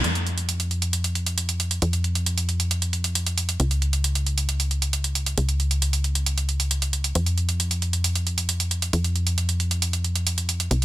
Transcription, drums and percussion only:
0.04 closed hi-hat medium
0.15 closed hi-hat medium
0.27 closed hi-hat soft
0.38 closed hi-hat soft
0.49 closed hi-hat medium
0.60 closed hi-hat medium
0.71 closed hi-hat soft
0.82 closed hi-hat medium
0.93 closed hi-hat medium
1.04 closed hi-hat soft
1.15 closed hi-hat soft
1.26 closed hi-hat medium
1.38 closed hi-hat medium
1.49 closed hi-hat soft
1.60 closed hi-hat medium
1.71 closed hi-hat soft
1.82 closed hi-hat medium
1.93 closed hi-hat soft
2.04 closed hi-hat soft
2.15 closed hi-hat soft
2.26 closed hi-hat medium
2.38 closed hi-hat soft
2.49 closed hi-hat soft
2.60 closed hi-hat medium
2.71 closed hi-hat medium
2.82 closed hi-hat soft
2.93 closed hi-hat soft
3.04 closed hi-hat soft
3.15 closed hi-hat medium
3.27 closed hi-hat soft
3.38 closed hi-hat medium
3.49 closed hi-hat soft
3.60 closed hi-hat medium
3.71 closed hi-hat soft
3.82 closed hi-hat soft
3.93 closed hi-hat soft
4.04 closed hi-hat medium
4.15 closed hi-hat soft
4.27 closed hi-hat soft
4.38 closed hi-hat medium
4.49 closed hi-hat medium
4.60 closed hi-hat soft
4.71 closed hi-hat soft
4.82 closed hi-hat soft
4.93 closed hi-hat medium
5.04 closed hi-hat soft
5.15 closed hi-hat soft
5.26 closed hi-hat soft
5.38 closed hi-hat medium
5.49 closed hi-hat soft
5.60 closed hi-hat soft
5.71 closed hi-hat soft
5.82 closed hi-hat medium
5.93 closed hi-hat soft
6.04 closed hi-hat soft
6.15 closed hi-hat soft
6.26 closed hi-hat medium
6.38 closed hi-hat soft
6.49 closed hi-hat soft
6.60 closed hi-hat soft
6.71 closed hi-hat medium
6.82 closed hi-hat soft
6.93 closed hi-hat soft
7.04 closed hi-hat soft
7.15 closed hi-hat medium
7.26 closed hi-hat soft
7.38 closed hi-hat soft
7.49 closed hi-hat soft
7.60 closed hi-hat medium
7.71 closed hi-hat soft
7.82 closed hi-hat soft
7.93 closed hi-hat soft
8.04 closed hi-hat medium
8.15 closed hi-hat soft
8.27 closed hi-hat soft
8.38 closed hi-hat soft
8.49 closed hi-hat medium
8.60 closed hi-hat soft
8.71 closed hi-hat soft
8.82 closed hi-hat soft
8.93 closed hi-hat medium
9.04 closed hi-hat soft
9.16 closed hi-hat soft
9.27 closed hi-hat soft
9.38 closed hi-hat medium
9.49 closed hi-hat soft
9.60 closed hi-hat soft
9.71 closed hi-hat medium
9.82 closed hi-hat medium
9.93 closed hi-hat soft
10.04 closed hi-hat soft
10.16 closed hi-hat soft
10.27 closed hi-hat medium
10.38 closed hi-hat soft
10.49 closed hi-hat soft
10.60 closed hi-hat soft
10.71 closed hi-hat medium

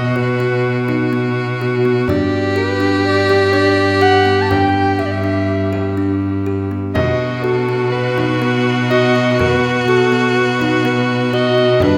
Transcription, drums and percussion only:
0.65 frame drum soft
0.88 frame drum soft
1.61 frame drum soft
2.08 frame drum medium
3.04 frame drum soft
3.28 frame drum soft
4.51 frame drum medium
4.76 frame drum soft
5.00 frame drum soft
5.73 frame drum soft
6.22 frame drum soft
6.71 frame drum soft
6.96 frame drum medium
7.94 frame drum soft
8.18 frame drum medium
8.91 frame drum soft
9.40 frame drum medium
10.37 frame drum soft
10.60 frame drum medium
11.32 frame drum soft
11.80 frame drum medium

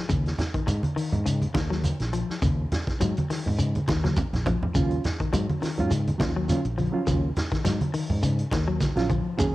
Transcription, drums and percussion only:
0.09 kick medium
0.09 closed hi-hat medium
0.09 high conga soft
0.09 low conga medium
0.09 shekere medium
0.26 snare soft
0.26 closed hi-hat soft
0.39 snare medium
0.39 closed hi-hat soft
0.39 high conga soft
0.39 low conga medium
0.39 shekere soft
0.54 kick medium
0.54 closed hi-hat soft
0.68 closed hi-hat medium
0.68 high conga medium
0.68 shekere medium
0.83 closed hi-hat soft
0.83 high conga medium
0.97 open hi-hat medium
0.97 shekere soft
1.13 closed hi-hat soft
1.13 low conga medium
1.26 closed hi-hat medium
1.26 high conga soft
1.26 shekere medium
1.42 closed hi-hat soft
1.42 high conga medium
1.55 kick medium
1.55 snare medium
1.55 closed hi-hat medium
1.55 high conga medium
1.55 shekere soft
1.72 snare soft
1.84 closed hi-hat medium
1.84 high conga medium
1.84 shekere medium
1.99 snare soft
1.99 closed hi-hat soft
2.13 closed hi-hat soft
2.13 shekere soft
2.30 snare soft
2.42 kick medium
2.42 closed hi-hat medium
2.42 high conga soft
2.42 low conga medium
2.42 shekere medium
2.72 snare medium
2.72 closed hi-hat medium
2.72 high conga soft
2.72 low conga medium
2.72 shekere soft
2.87 kick medium
2.87 snare soft
2.87 closed hi-hat soft
3.00 closed hi-hat medium
3.00 high conga medium
3.00 shekere medium
3.17 closed hi-hat soft
3.17 high conga medium
3.30 snare soft
3.30 open hi-hat medium
3.30 shekere soft
3.47 low conga medium
3.59 closed hi-hat medium
3.59 high conga soft
3.59 shekere medium
3.75 closed hi-hat soft
3.75 high conga medium
3.88 kick medium
3.88 snare medium
3.88 closed hi-hat soft
3.88 high conga medium
3.88 shekere soft
4.05 snare soft
4.05 high conga medium
4.16 kick medium
4.16 closed hi-hat medium
4.16 low conga medium
4.16 shekere medium
4.33 snare soft
4.33 closed hi-hat soft
4.33 low conga medium
4.46 kick medium
4.46 closed hi-hat soft
4.46 low conga medium
4.46 shekere soft
4.63 low conga medium
4.75 kick medium
4.75 closed hi-hat medium
4.75 high conga soft
4.75 low conga medium
4.75 shekere medium
4.91 closed hi-hat soft
5.04 snare medium
5.04 closed hi-hat soft
5.04 high conga soft
5.04 low conga medium
5.04 shekere soft
5.20 kick medium
5.20 closed hi-hat soft
5.34 closed hi-hat medium
5.34 high conga medium
5.34 shekere medium
5.50 closed hi-hat soft
5.50 high conga medium
5.62 snare soft
5.62 open hi-hat medium
5.62 shekere soft
5.78 closed hi-hat soft
5.78 low conga medium
5.91 closed hi-hat medium
5.91 shekere medium
6.07 closed hi-hat soft
6.07 high conga medium
6.20 kick medium
6.20 snare medium
6.20 closed hi-hat soft
6.20 high conga medium
6.20 shekere soft
6.49 closed hi-hat medium
6.49 high conga medium
6.49 shekere medium
6.65 closed hi-hat soft
6.78 closed hi-hat soft
6.78 high conga medium
6.78 shekere soft
7.07 kick medium
7.07 closed hi-hat medium
7.07 high conga soft
7.07 low conga medium
7.07 shekere medium
7.37 snare medium
7.37 closed hi-hat medium
7.37 high conga soft
7.37 low conga medium
7.37 shekere soft
7.52 kick medium
7.52 snare soft
7.52 closed hi-hat soft
7.65 snare soft
7.65 closed hi-hat medium
7.65 high conga medium
7.65 shekere medium
7.81 closed hi-hat soft
7.81 high conga medium
7.94 open hi-hat medium
7.94 shekere soft
8.10 low conga medium
8.23 closed hi-hat medium
8.23 high conga soft
8.23 shekere medium
8.39 closed hi-hat soft
8.51 kick medium
8.51 snare medium
8.51 closed hi-hat soft
8.51 high conga medium
8.51 shekere soft
8.81 kick medium
8.81 snare soft
8.81 closed hi-hat medium
8.81 high conga medium
8.81 shekere medium
8.96 snare soft
8.96 closed hi-hat soft
9.10 kick medium
9.10 closed hi-hat soft
9.10 high conga medium
9.10 shekere soft
9.39 kick medium
9.39 closed hi-hat medium
9.39 high conga soft
9.39 low conga medium
9.39 shekere medium

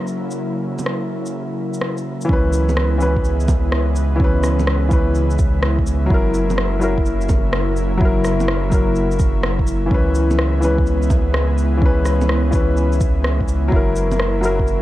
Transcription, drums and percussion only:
0.07 shaker soft
0.31 shaker soft
0.79 low bongo soft
0.79 shaker medium
0.86 cross-stick loud
1.26 shaker medium
1.74 shaker soft
1.81 cross-stick loud
1.97 shaker soft
2.21 shaker medium
2.29 kick loud
2.53 shaker medium
2.69 low bongo soft
2.69 shaker soft
2.77 cross-stick loud
3.01 shaker medium
3.17 kick medium
3.25 shaker soft
3.40 shaker soft
3.48 kick loud
3.48 low bongo medium
3.48 shaker medium
3.72 cross-stick loud
3.96 shaker medium
4.20 kick loud
4.43 cross-stick medium
4.43 shaker medium
4.59 low bongo soft
4.59 shaker soft
4.67 cross-stick loud
4.91 kick loud
4.91 shaker medium
5.15 shaker soft
5.31 shaker soft
5.39 kick loud
5.39 shaker medium
5.63 cross-stick loud
5.79 kick medium
5.87 shaker medium
6.10 kick loud
6.34 shaker medium
6.50 low bongo soft
6.50 shaker soft
6.58 cross-stick loud
6.82 shaker medium
6.98 kick medium
7.06 shaker soft
7.21 shaker soft
7.29 kick loud
7.29 low bongo medium
7.29 shaker medium
7.53 cross-stick loud
7.77 shaker medium
8.01 kick loud
8.25 cross-stick medium
8.25 shaker medium
8.40 low bongo soft
8.40 shaker soft
8.48 cross-stick loud
8.72 kick loud
8.72 shaker medium
8.96 shaker soft
9.12 shaker soft
9.19 kick loud
9.19 shaker medium
9.43 cross-stick loud
9.59 kick medium
9.67 shaker medium
9.91 kick loud
10.15 shaker medium
10.31 low bongo soft
10.31 shaker soft
10.39 cross-stick loud
10.63 shaker medium
10.78 kick medium
10.86 shaker soft
11.02 shaker soft
11.10 kick loud
11.10 low bongo medium
11.10 shaker medium
11.34 cross-stick loud
11.58 shaker medium
11.82 kick loud
12.05 cross-stick medium
12.05 shaker medium
12.21 low bongo soft
12.21 shaker soft
12.29 cross-stick loud
12.53 kick loud
12.53 shaker medium
12.77 shaker soft
12.93 shaker soft
13.01 kick loud
13.01 shaker medium
13.24 cross-stick loud
13.40 kick medium
13.48 shaker medium
13.72 kick loud
13.96 shaker medium
14.12 low bongo soft
14.12 shaker soft
14.20 cross-stick loud
14.43 shaker medium
14.59 kick medium
14.67 shaker soft

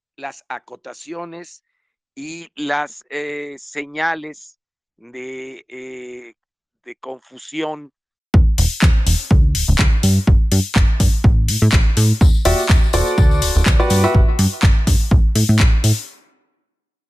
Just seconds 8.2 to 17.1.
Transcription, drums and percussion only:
8.34 kick loud
8.58 open hi-hat loud
8.82 kick loud
8.82 clap loud
9.07 open hi-hat loud
9.31 kick loud
9.55 open hi-hat loud
9.79 kick loud
9.79 clap loud
10.03 open hi-hat loud
10.27 kick loud
10.52 open hi-hat loud
10.76 kick loud
10.76 clap loud
11.00 kick medium
11.00 open hi-hat loud
11.24 kick loud
11.48 open hi-hat loud
11.72 kick loud
11.72 clap loud
11.97 open hi-hat loud
12.21 kick loud
12.21 tambourine medium
12.34 tambourine soft
12.45 open hi-hat loud
12.45 tambourine loud
12.59 tambourine soft
12.69 kick loud
12.69 clap loud
12.69 tambourine soft
12.83 tambourine soft
12.93 open hi-hat loud
12.93 tambourine medium
13.06 tambourine soft
13.18 kick loud
13.18 tambourine soft
13.31 tambourine soft
13.42 open hi-hat loud
13.42 tambourine loud
13.55 tambourine soft
13.66 kick loud
13.66 clap loud
13.66 tambourine medium
13.80 tambourine soft
13.90 open hi-hat loud
13.90 tambourine medium
14.04 tambourine soft
14.15 kick loud
14.39 open hi-hat loud
14.63 kick loud
14.63 clap loud
14.87 kick medium
14.87 open hi-hat loud
15.11 kick loud
15.35 open hi-hat loud
15.59 kick loud
15.59 clap loud
15.84 open hi-hat loud

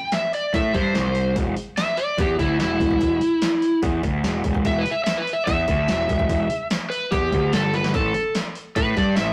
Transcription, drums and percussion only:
0.12 snare medium
0.12 open hi-hat medium
0.33 open hi-hat soft
0.54 kick medium
0.54 open hi-hat medium
0.74 kick medium
0.74 open hi-hat soft
0.95 snare medium
0.95 open hi-hat medium
1.15 open hi-hat soft
1.36 kick medium
1.36 open hi-hat medium
1.57 open hi-hat medium
1.77 snare medium
1.77 open hi-hat medium
1.97 open hi-hat soft
2.18 kick loud
2.18 open hi-hat medium
2.39 kick medium
2.39 open hi-hat medium
2.60 snare medium
2.60 open hi-hat medium
2.80 kick medium
2.80 open hi-hat medium
2.91 kick medium
3.01 kick medium
3.01 open hi-hat medium
3.21 open hi-hat medium
3.42 snare loud
3.42 open hi-hat medium
3.62 open hi-hat soft
3.83 kick medium
3.83 open hi-hat medium
4.03 kick medium
4.03 open hi-hat soft
4.24 snare medium
4.24 open hi-hat medium
4.44 kick medium
4.44 open hi-hat medium
4.55 kick medium
4.65 kick medium
4.65 open hi-hat medium
4.86 open hi-hat medium
5.06 snare loud
5.06 open hi-hat medium
5.27 open hi-hat soft
5.47 kick medium
5.47 open hi-hat medium
5.68 kick medium
5.68 open hi-hat medium
5.88 snare medium
5.88 open hi-hat medium
6.09 kick medium
6.09 open hi-hat medium
6.19 kick medium
6.29 kick medium
6.29 open hi-hat medium
6.50 open hi-hat medium
6.70 snare loud
6.70 open hi-hat medium
6.92 open hi-hat medium
7.12 kick loud
7.12 open hi-hat medium
7.32 kick medium
7.32 open hi-hat soft
7.53 snare loud
7.53 open hi-hat medium
7.74 open hi-hat soft
7.74 high tom medium
7.84 snare medium
7.94 kick loud
7.94 open hi-hat medium
8.14 open hi-hat medium
8.35 snare loud
8.35 open hi-hat medium
8.55 open hi-hat soft
8.76 kick loud
8.76 open hi-hat medium
8.97 kick medium
8.97 open hi-hat medium
9.16 snare loud
9.16 open hi-hat medium

